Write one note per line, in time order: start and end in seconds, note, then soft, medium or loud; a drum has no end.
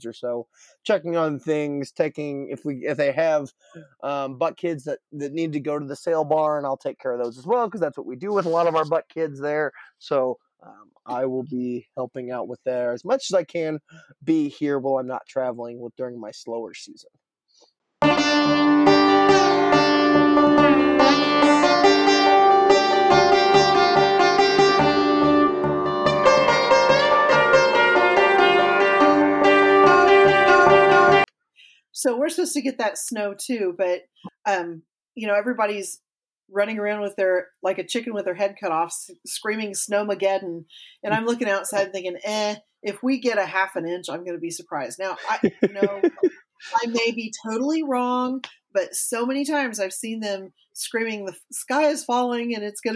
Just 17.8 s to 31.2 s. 18.02 20.49 G2 medium
18.02 18.10 D4 medium
18.02 tabla na medium
18.02 tabla ge medium
18.10 18.17 F4 medium
18.17 18.63 D4 medium
18.45 tabla tin medium
18.45 tabla ge medium
18.65 19.28 D3 medium
18.86 19.28 G4 medium
18.86 tabla na medium
18.86 tabla ge medium
19.08 19.28 D5 soft
19.08 tabla te medium
19.28 21.11 D3 medium
19.28 19.45 F#4 medium
19.28 tabla tin medium
19.28 tabla ge medium
19.45 19.72 F4 medium
19.51 tabla na medium
19.72 20.60 D4 medium
19.72 tabla na medium
19.72 tabla ge medium
19.90 22.35 D2 medium
19.94 20.14 D5 soft
20.15 tabla tin medium
20.15 tabla ge medium
20.37 20.57 D5 soft
20.37 tabla na medium
20.47 22.98 G2 medium
20.47 tabla ke medium
20.58 20.73 C#4 medium
20.58 tabla na medium
20.58 tabla ge medium
20.73 21.02 C4 medium
20.79 20.99 D5 soft
20.99 21.41 D4 medium
20.99 tabla na medium
21.11 21.74 D3 medium
21.22 21.42 D5 soft
21.42 21.64 D4 medium
21.42 tabla na medium
21.63 21.83 F4 medium
21.63 tabla na medium
21.74 23.59 D3 medium
21.84 22.04 G4 medium
21.84 tabla tin medium
22.07 22.46 G4 medium
22.26 tabla na medium
22.35 24.84 D2 medium
22.50 22.69 D5 soft
22.70 23.10 G4 medium
22.70 tabla tin medium
22.91 23.11 D5 soft
22.91 tabla na medium
22.98 25.45 G2 soft
23.10 23.31 F4 medium
23.10 tabla na medium
23.10 tabla ge medium
23.32 23.53 G4 medium
23.54 23.74 G4 medium
23.54 tabla tin medium
23.54 tabla ge medium
23.59 24.21 D3 soft
23.75 23.96 F4 medium
23.96 24.18 G4 medium
23.96 tabla na medium
23.96 tabla ge medium
24.19 26.04 D3 medium
24.19 24.38 F4 medium
24.38 24.57 G4 medium
24.38 tabla te medium
24.48 tabla te medium
24.58 24.80 G4 medium
24.58 tabla ke medium
24.69 tabla te medium
24.79 25.40 D4 medium
24.79 tabla na medium
24.79 tabla ge medium
24.84 27.27 D2 medium
25.01 25.21 D5 soft
25.22 25.43 D5 soft
25.22 tabla tin medium
25.22 tabla ge medium
25.46 27.88 G2 medium
25.64 tabla na medium
25.64 tabla ge medium
25.85 26.05 D5 soft
25.85 tabla ge soft
26.04 26.63 D3 medium
26.04 26.28 D5 medium
26.04 tabla tin medium
26.04 tabla ge medium
26.25 26.48 C5 medium
26.25 tabla na soft
26.37 tabla ke medium
26.48 26.70 A#4 medium
26.48 tabla na medium
26.48 tabla ge medium
26.63 28.49 D3 medium
26.71 26.89 C5 medium
26.89 27.11 D5 medium
26.89 tabla tin medium
26.89 tabla ge medium
27.11 27.29 D5 soft
27.11 tabla na medium
27.27 29.70 D2 soft
27.27 27.34 C5 medium
27.31 27.54 A#4 medium
27.31 tabla na medium
27.31 tabla ge medium
27.53 27.75 C5 medium
27.53 tabla ge soft
27.73 27.95 A#4 medium
27.73 tabla na medium
27.89 30.31 G2 medium
27.95 28.16 F4 medium
27.95 tabla na soft
28.16 28.38 G4 medium
28.16 tabla na medium
28.38 28.77 F4 medium
28.49 29.10 D3 medium
28.59 28.78 D5 soft
28.59 tabla tin medium
28.80 29.01 G4 medium
29.00 29.20 D4 medium
29.00 tabla na medium
29.10 30.91 D3 medium
29.21 tabla na medium
29.42 29.86 G4 medium
29.42 29.62 D5 soft
29.42 tabla tin medium
29.63 29.84 D5 soft
29.63 tabla na soft
29.71 31.24 D2 medium
29.84 30.06 F4 medium
29.84 tabla na medium
29.84 tabla ge medium
30.06 30.27 G4 medium
30.06 30.25 D5 soft
30.25 30.48 G4 medium
30.25 30.45 D5 soft
30.25 tabla tin medium
30.25 tabla ge medium
30.31 31.24 G2 medium
30.46 30.66 F4 medium
30.46 30.65 D5 soft
30.66 30.90 G4 medium
30.66 30.86 D5 soft
30.66 tabla na medium
30.66 tabla ge medium
30.87 31.24 D3 medium
30.87 31.08 D5 soft
30.87 tabla ge soft
30.91 31.11 F4 medium
31.08 tabla tin medium
31.08 tabla ge medium
31.12 31.24 G4 medium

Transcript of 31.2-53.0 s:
So we're supposed to get that snow too, but um, you know everybody's running around with their like a chicken with their head cut off, screaming snowmageddon, and I'm looking outside thinking, eh, if we get a half an inch, I'm going to be surprised. Now I you know I may be totally wrong, but so many times I've seen them screaming, "The sky is falling, and it's going